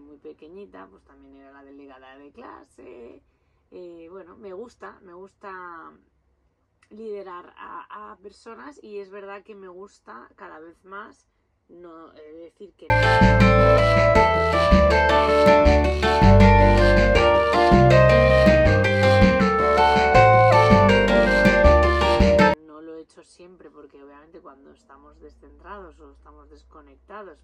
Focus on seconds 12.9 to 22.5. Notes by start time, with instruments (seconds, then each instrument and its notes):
Already playing: upright bass A1, cuban tres D4, clarinet C5
13.02 steel-string acoustic guitar G3 C4 G4, cuban tres A3, high conga
13.21 upright bass A1, steel-string acoustic guitar D3 G3 C4 G4, high conga, short guiro
13.40 cuban tres C4, clarinet A4, high conga, short guiro
13.59 steel-string acoustic guitar E3 G3 C4 E4, high conga, long guiro
13.78 cuban tres E4, clarinet E5, high conga
13.96 steel-string acoustic guitar E3 G3 C4 E4, high conga, short guiro
14.15 upright bass E2, steel-string acoustic guitar G3 C4 E4, cuban tres A4, clarinet E5, short guiro
14.34 muted steel-string acoustic guitar stroke, high conga, long guiro
14.53 steel-string acoustic guitar G3 C4 E4, cuban tres E4, clarinet D5, high conga
14.71 upright bass D2, steel-string acoustic guitar E3 G3 C4 E4, high conga, short guiro
14.90 cuban tres A4, clarinet C5, short guiro
15.09 steel-string acoustic guitar D3 A3 D4 F#4, cuban tres A3, clarinet D5, high conga, long guiro
15.28 clarinet A4, high conga
15.46 steel-string acoustic guitar D3 A3 D4 F#4, cuban tres D4, high conga, short guiro
15.65 upright bass D2, steel-string acoustic guitar A3 D4 F#4, high conga, short guiro
15.84 cuban tres F#4, muted steel-string acoustic guitar stroke, high conga, long guiro
16.03 cuban tres A3, steel-string acoustic guitar A3 D4 F#4, high conga
16.22 upright bass G1, steel-string acoustic guitar D3 A3 D4 F#4, high conga, short guiro
16.40 cuban tres D4, clarinet A#4, high conga, short guiro
16.59 steel-string acoustic guitar D3 F3 A#3 D4 G4, high conga, long guiro
16.77 cuban tres F4, clarinet C5, high conga
16.97 steel-string acoustic guitar F3 A#3 D4 G4, high conga, short guiro
17.15 upright bass D2, steel-string acoustic guitar F3 A#3 D4 G4, cuban tres A#4, clarinet D5, short guiro
17.34 muted steel-string acoustic guitar stroke, high conga, long guiro
17.53 steel-string acoustic guitar F3 A#3 D4 G4, cuban tres F4, clarinet F5, high conga
17.71 upright bass C2, steel-string acoustic guitar F3 A#3 D4 G4, high conga, short guiro
17.90 cuban tres C5, clarinet D#5, short guiro
18.08 steel-string acoustic guitar C3 D#3 A#3 C4 G4, cuban tres C4, high conga, long guiro
18.28 clarinet D#5, high conga
18.46 steel-string acoustic guitar D#3 A#3 C4 G4, cuban tres D#4, high conga, short guiro
18.64 upright bass G2, steel-string acoustic guitar D#3 A#3 C4 G4, clarinet C5, high conga, short guiro
18.84 cuban tres G4, clarinet C5, muted steel-string acoustic guitar stroke, high conga, long guiro
19.02 steel-string acoustic guitar D#3 A#3 C4 G4, cuban tres C4, high conga
19.21 upright bass D2, steel-string acoustic guitar A#3 C4 G4, high conga, short guiro
19.40 clarinet A4, high conga, short guiro
19.58 steel-string acoustic guitar D3 A3 C4 F#4, high conga, long guiro
19.77 cuban tres A4, clarinet F#5, high conga
19.95 steel-string acoustic guitar D3 A3 C4 F#4, high conga, short guiro
20.14 upright bass A1, steel-string acoustic guitar A3 C4 F#4, cuban tres C5, clarinet F#5, short guiro
20.33 muted steel-string acoustic guitar stroke, high conga, long guiro
20.51 steel-string acoustic guitar A3 C4 F#4, cuban tres A4, clarinet D5, high conga
20.70 upright bass G1, steel-string acoustic guitar D3 A3 C4 F#4, high conga, short guiro
20.89 cuban tres A#4, clarinet C5, short guiro
21.08 steel-string acoustic guitar D3 F3 A#3 D4 G4, cuban tres A#3, clarinet A#4, high conga, long guiro
21.26 clarinet C5, high conga
21.45 steel-string acoustic guitar F3 A#3 D4 G4, cuban tres D4, high conga, short guiro
21.64 upright bass D2, steel-string acoustic guitar F3 A#3 D4 G4, clarinet D5, high conga, short guiro
21.83 cuban tres F4, muted steel-string acoustic guitar stroke, high conga, long guiro
22.01 steel-string acoustic guitar F3 A#3 D4 G4, cuban tres A#3, high conga
22.19 upright bass D#2, steel-string acoustic guitar F3 A#3 D4 G4, high conga, short guiro
22.39 cuban tres D#4, trumpet A4, clarinet C5, high conga, short guiro